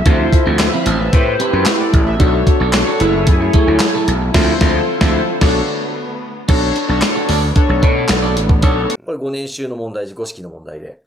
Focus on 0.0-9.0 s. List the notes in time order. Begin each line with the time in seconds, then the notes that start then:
Already playing: E5
0.06 D2 D3 F3 C4 E4 F4 A4 C5, kick, closed hi-hat
0.19 muted clean electric guitar stroke
0.33 muted clean electric guitar stroke, kick, closed hi-hat
0.46 D2 F3 C4 F4
0.59 B4 E5, muted clean electric guitar stroke, snare, clap, closed hi-hat
0.72 F3 C4 E4 F5 B5
0.86 A1 F3 C4 F4 E5 A5, closed hi-hat
0.99 B4 E5, muted clean electric guitar stroke
1.13 A2 A3 E4 G4 B4 C5, muted clean electric guitar stroke, kick, closed hi-hat
1.26 muted clean electric guitar stroke
1.39 C4 G4 B4, closed hi-hat
1.53 F#2 C4 G4 B4
1.66 F#4 B4, muted clean electric guitar stroke, snare, clap, closed hi-hat
1.80 A4 D5, muted clean electric guitar stroke
1.94 A1, kick, closed hi-hat
2.07 B4 E5, muted clean electric guitar stroke
2.19 B1 B3 D4 F#4 A4 C5 C#5, kick, closed hi-hat
2.26 C#5
2.34 muted clean electric guitar stroke
2.47 muted clean electric guitar stroke, kick, closed hi-hat
2.60 B1 D4 A4 C#5
2.73 D4 F#4 A4 C#5, muted clean electric guitar stroke, snare, clap, closed hi-hat
2.87 D4 A4 C#5
3.00 F#1 F#3 A3 E4 G#4 A4 B4 G#5, closed hi-hat
3.07 C#5
3.14 muted clean electric guitar stroke
3.27 F#2, muted clean electric guitar stroke, kick, closed hi-hat
3.41 muted clean electric guitar stroke
3.53 A3 E4 G#4, kick, closed hi-hat
3.67 D2 A3 E4 G#4
3.79 muted clean electric guitar stroke, snare, clap, closed hi-hat
3.94 A3 E4 A4
4.08 B1, muted clean electric guitar stroke, closed hi-hat
4.21 muted clean electric guitar stroke
4.34 D2 D3 F3 C4 E4 F4 A4 C5, kick, snare, crash
4.61 D2 F3 C4 E4 F4 A4 C5, kick, snare
5.01 D2 F3 C4 E4 F4 A4 C5, kick, snare
5.41 B1 A3 B3 D4 F#4 A4 C#5, kick, snare, crash
6.48 B1 D3 A3 B3 D4 F#4 A4 C#5, kick, closed hi-hat, crash
6.62 muted clean electric guitar stroke
6.75 muted clean electric guitar stroke, closed hi-hat
6.88 B1 D4 F#4 A4 C#5
7.02 muted clean electric guitar stroke, snare, clap, closed hi-hat
7.15 D4 A4 C#5
7.29 D2 D4 A4 D5, open hi-hat
7.42 muted clean electric guitar stroke
7.56 D4 F#4 A4 C#5, muted clean electric guitar stroke, kick, closed hi-hat
7.69 B1, muted clean electric guitar stroke
7.82 B2 D4 A4 C#5, kick, closed hi-hat
7.96 D4 A4 C#5
8.08 B1, muted clean electric guitar stroke, snare, clap, closed hi-hat
8.22 D4 A4 D5
8.36 A1, muted clean electric guitar stroke, closed hi-hat
8.49 muted clean electric guitar stroke, kick
8.62 B1 D4 F#4 A4 C#5, kick, closed hi-hat
8.76 muted clean electric guitar stroke
8.89 muted clean electric guitar stroke, closed hi-hat